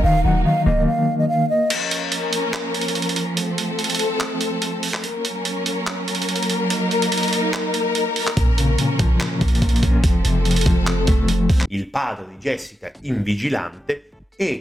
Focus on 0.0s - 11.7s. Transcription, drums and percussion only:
1.70 closed hi-hat medium
1.70 crash medium
1.91 closed hi-hat medium
2.12 closed hi-hat medium
2.33 closed hi-hat medium
2.53 clap loud
2.53 closed hi-hat medium
2.74 closed hi-hat medium
2.81 closed hi-hat medium
2.88 closed hi-hat medium
2.95 closed hi-hat medium
3.02 closed hi-hat medium
3.09 closed hi-hat medium
3.16 closed hi-hat medium
3.37 closed hi-hat medium
3.58 closed hi-hat medium
3.79 closed hi-hat soft
3.84 closed hi-hat medium
3.90 closed hi-hat medium
3.95 closed hi-hat medium
3.99 closed hi-hat medium
4.20 clap loud
4.20 closed hi-hat medium
4.41 closed hi-hat medium
4.62 closed hi-hat medium
4.83 open hi-hat medium
4.94 clap medium
5.04 closed hi-hat medium
5.25 closed hi-hat medium
5.45 closed hi-hat medium
5.66 closed hi-hat medium
5.87 clap loud
5.87 closed hi-hat medium
6.08 closed hi-hat medium
6.15 closed hi-hat medium
6.22 closed hi-hat medium
6.29 closed hi-hat medium
6.36 closed hi-hat medium
6.43 closed hi-hat medium
6.50 closed hi-hat medium
6.70 closed hi-hat medium
6.91 closed hi-hat soft
7.02 closed hi-hat medium
7.12 closed hi-hat medium
7.17 closed hi-hat medium
7.23 closed hi-hat medium
7.28 closed hi-hat soft
7.33 closed hi-hat medium
7.53 clap loud
7.53 closed hi-hat medium
7.74 closed hi-hat medium
7.95 closed hi-hat medium
8.16 closed hi-hat medium
8.16 open hi-hat medium
8.27 clap medium
8.27 closed hi-hat medium
8.37 kick loud
8.37 closed hi-hat medium
8.58 closed hi-hat medium
8.78 closed hi-hat medium
8.99 kick medium
8.99 closed hi-hat medium
9.20 clap loud
9.20 closed hi-hat medium
9.41 kick loud
9.41 closed hi-hat medium
9.48 closed hi-hat medium
9.55 closed hi-hat medium
9.62 kick medium
9.62 closed hi-hat medium
9.69 closed hi-hat medium
9.76 closed hi-hat medium
9.83 kick medium
9.83 closed hi-hat medium
10.04 kick loud
10.04 closed hi-hat medium
10.25 closed hi-hat medium
10.45 closed hi-hat soft
10.51 closed hi-hat medium
10.56 closed hi-hat medium
10.61 closed hi-hat medium
10.66 kick medium
10.66 closed hi-hat medium
10.87 clap loud
10.87 closed hi-hat medium
11.07 kick loud
11.07 closed hi-hat medium
11.28 closed hi-hat medium
11.50 kick medium
11.50 open hi-hat medium
11.61 clap medium

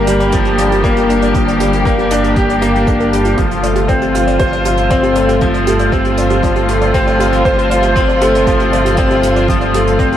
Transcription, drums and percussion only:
0.07 closed hi-hat medium
0.20 closed hi-hat soft
0.32 kick loud
0.32 closed hi-hat medium
0.45 closed hi-hat soft
0.58 closed hi-hat medium
0.72 closed hi-hat medium
0.84 kick loud
0.84 closed hi-hat medium
0.96 closed hi-hat soft
1.10 closed hi-hat medium
1.22 closed hi-hat soft
1.35 kick loud
1.35 closed hi-hat medium
1.48 closed hi-hat soft
1.60 closed hi-hat medium
1.73 closed hi-hat medium
1.85 kick loud
1.85 closed hi-hat medium
1.99 closed hi-hat soft
2.11 closed hi-hat medium
2.24 closed hi-hat medium
2.36 kick loud
2.36 closed hi-hat medium
2.50 closed hi-hat soft
2.62 closed hi-hat medium
2.75 closed hi-hat medium
2.87 kick loud
2.87 closed hi-hat medium
3.00 closed hi-hat soft
3.13 closed hi-hat medium
3.25 closed hi-hat medium
3.38 kick loud
3.38 closed hi-hat medium
3.51 closed hi-hat soft
3.63 closed hi-hat medium
3.75 closed hi-hat soft
3.89 kick loud
3.89 closed hi-hat medium
4.01 closed hi-hat soft
4.15 closed hi-hat medium
4.27 closed hi-hat medium
4.39 kick loud
4.39 closed hi-hat medium
4.53 closed hi-hat soft
4.65 closed hi-hat medium
4.77 closed hi-hat medium
4.90 kick loud
4.90 closed hi-hat medium
5.03 closed hi-hat soft
5.15 closed hi-hat medium
5.29 closed hi-hat soft
5.41 kick loud
5.41 closed hi-hat medium
5.54 closed hi-hat soft
5.67 closed hi-hat medium
5.79 closed hi-hat soft
5.92 kick loud
5.92 closed hi-hat medium
6.05 closed hi-hat soft
6.17 closed hi-hat medium
6.30 closed hi-hat soft
6.43 kick loud
6.43 closed hi-hat medium
6.56 closed hi-hat soft
6.68 closed hi-hat medium
6.81 closed hi-hat medium
6.94 kick loud
6.94 closed hi-hat medium
7.07 closed hi-hat soft
7.20 closed hi-hat medium
7.33 closed hi-hat medium
7.45 kick loud
7.45 closed hi-hat soft
7.59 closed hi-hat soft
7.71 closed hi-hat medium
7.83 closed hi-hat soft
7.96 kick loud
7.96 closed hi-hat medium
8.09 closed hi-hat soft
8.21 closed hi-hat medium
8.35 closed hi-hat soft
8.47 kick loud
8.47 closed hi-hat medium
8.60 closed hi-hat soft
8.73 closed hi-hat medium
8.86 closed hi-hat medium
8.97 kick loud
8.97 closed hi-hat medium
9.10 closed hi-hat soft
9.23 closed hi-hat medium
9.36 closed hi-hat soft
9.48 kick loud
9.48 closed hi-hat medium
9.61 closed hi-hat soft
9.74 closed hi-hat medium
9.87 closed hi-hat soft
9.99 kick loud
9.99 closed hi-hat medium
10.12 closed hi-hat soft

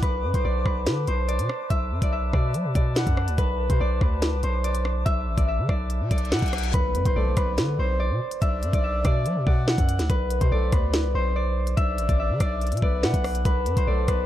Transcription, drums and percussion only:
0.03 kick loud
0.03 closed hi-hat medium
0.34 kick loud
0.34 closed hi-hat medium
0.66 kick medium
0.66 cross-stick medium
0.86 snare loud
0.86 closed hi-hat medium
1.07 closed hi-hat medium
1.29 closed hi-hat medium
1.39 closed hi-hat medium
1.49 cross-stick loud
1.70 kick loud
1.70 closed hi-hat medium
2.02 kick loud
2.02 closed hi-hat medium
2.33 kick loud
2.33 cross-stick medium
2.54 closed hi-hat medium
2.75 kick medium
2.75 closed hi-hat medium
2.96 snare loud
2.96 closed hi-hat medium
3.07 kick loud
3.07 closed hi-hat medium
3.17 cross-stick loud
3.28 closed hi-hat medium
3.38 kick loud
3.38 closed hi-hat medium
3.70 kick loud
3.70 closed hi-hat medium
4.01 kick loud
4.01 cross-stick medium
4.22 snare loud
4.22 closed hi-hat medium
4.43 closed hi-hat medium
4.64 closed hi-hat medium
4.75 closed hi-hat medium
4.85 cross-stick loud
5.06 kick loud
5.06 closed hi-hat medium
5.38 kick loud
5.38 closed hi-hat medium
5.69 kick loud
5.69 cross-stick medium
5.90 closed hi-hat medium
6.11 kick loud
6.11 closed hi-hat medium
6.18 closed hi-hat medium
6.25 closed hi-hat medium
6.32 snare loud
6.32 closed hi-hat medium
6.39 kick loud
6.39 closed hi-hat medium
6.42 closed hi-hat medium
6.46 closed hi-hat soft
6.48 closed hi-hat medium
6.53 cross-stick loud
6.53 closed hi-hat medium
6.58 closed hi-hat medium
6.63 closed hi-hat medium
6.74 kick loud
6.74 closed hi-hat medium
6.95 closed hi-hat medium
7.05 kick loud
7.05 closed hi-hat medium
7.37 kick loud
7.37 cross-stick loud
7.37 closed hi-hat medium
7.58 snare loud
7.58 closed hi-hat medium
8.31 closed hi-hat medium
8.42 kick loud
8.42 closed hi-hat medium
8.63 closed hi-hat medium
8.73 kick loud
8.73 closed hi-hat medium
9.05 kick loud
9.05 cross-stick medium
9.05 closed hi-hat medium
9.26 closed hi-hat medium
9.47 kick loud
9.68 snare loud
9.78 kick loud
9.78 closed hi-hat medium
9.89 closed hi-hat medium
9.99 snare medium
9.99 closed hi-hat medium
10.10 kick loud
10.10 closed hi-hat medium
10.30 closed hi-hat medium
10.41 kick loud
10.41 closed hi-hat medium
10.72 kick loud
10.72 cross-stick medium
10.72 closed hi-hat medium
10.93 snare loud
10.93 closed hi-hat medium
11.67 closed hi-hat medium
11.77 kick loud
11.77 closed hi-hat medium
11.98 closed hi-hat medium
12.09 kick loud
12.09 closed hi-hat medium
12.40 kick loud
12.40 cross-stick medium
12.40 closed hi-hat medium
12.61 closed hi-hat soft
12.67 closed hi-hat medium
12.72 closed hi-hat medium
12.77 closed hi-hat medium
12.82 kick loud
13.03 snare loud
13.14 kick loud
13.14 closed hi-hat medium
13.24 cross-stick loud
13.24 open hi-hat medium
13.35 closed hi-hat medium
13.45 kick loud
13.45 closed hi-hat medium
13.66 closed hi-hat medium
13.77 kick loud
13.77 closed hi-hat medium
14.08 kick loud
14.08 cross-stick medium
14.08 closed hi-hat medium

